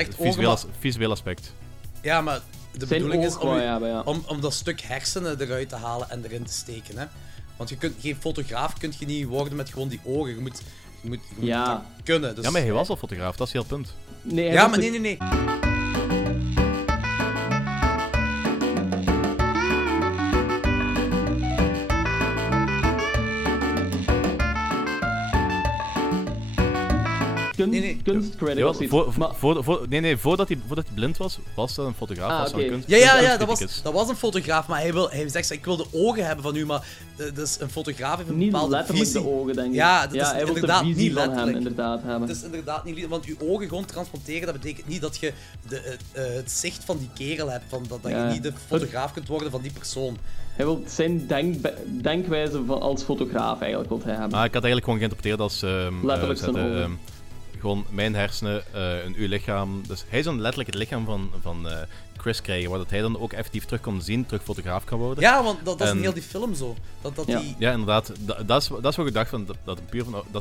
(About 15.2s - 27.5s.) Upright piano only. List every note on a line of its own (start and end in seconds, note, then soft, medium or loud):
15.31 15.54 D4 medium
15.31 15.54 F#4 medium
15.31 15.54 A4 medium
15.94 16.00 D4 medium
15.94 16.00 G4 medium
15.94 16.00 B4 medium
16.10 16.26 D4 medium
16.10 16.26 G4 medium
16.10 16.27 B4 medium
16.57 16.79 D4 medium
16.57 16.79 G4 medium
16.57 16.79 B4 loud
17.19 17.25 C#4 medium
17.19 17.25 E4 medium
17.19 17.25 A4 medium
17.35 17.52 C#4 medium
17.35 17.52 E4 medium
17.35 17.52 A4 medium
17.82 18.04 C#4 medium
17.82 18.04 E4 medium
17.82 18.05 A4 medium
18.45 18.50 D4 medium
18.45 18.51 F#4 medium
18.45 18.51 A4 medium
18.61 18.77 D4 medium
18.61 18.77 F#4 medium
18.61 18.78 B4 medium
19.08 19.30 D4 medium
19.08 19.30 F#4 medium
19.08 19.30 A4 loud
19.71 19.76 D4 medium
19.71 19.76 F#4 medium
19.71 19.76 A4 medium
19.86 20.02 D4 medium
19.86 20.03 F#4 medium
19.86 20.03 A4 medium
20.33 20.55 D4 medium
20.33 20.55 F#4 medium
20.33 20.55 B4 medium
20.95 21.01 D4 medium
20.95 21.01 G4 medium
20.95 21.01 B4 medium
21.11 21.27 D4 medium
21.11 21.28 G4 medium
21.11 21.28 B4 medium
21.43 21.50 F#5 medium
21.51 21.58 E5 medium
21.58 21.80 D4 medium
21.58 21.80 G4 medium
21.58 21.80 B4 medium
21.58 21.87 D5 medium
22.20 22.26 C#4 medium
22.20 22.26 E4 medium
22.20 22.26 A4 medium
22.36 22.53 C#4 medium
22.36 22.53 E4 medium
22.36 22.53 A4 medium
22.83 23.05 C#4 medium
22.83 23.05 E4 medium
22.83 23.05 A4 medium
23.45 23.51 D4 medium
23.45 23.51 F#4 medium
23.45 23.51 A4 loud
23.61 23.78 D4 medium
23.61 23.78 F#4 medium
23.61 23.78 A4 medium
24.08 24.30 D4 medium
24.08 24.30 F#4 medium
24.08 24.31 B4 loud
24.70 24.93 D4 medium
24.70 24.93 F#4 medium
24.70 24.93 A4 medium
25.33 25.55 D4 medium
25.33 25.55 F#4 medium
25.33 25.56 A4 medium
25.96 26.18 D4 medium
25.96 26.18 F#4 medium
25.96 26.18 A4 medium
26.58 26.80 D4 medium
26.58 26.80 F#4 medium
26.58 26.81 B4 loud
27.21 27.43 C#4 medium
27.21 27.43 E4 medium
27.21 27.43 A4 medium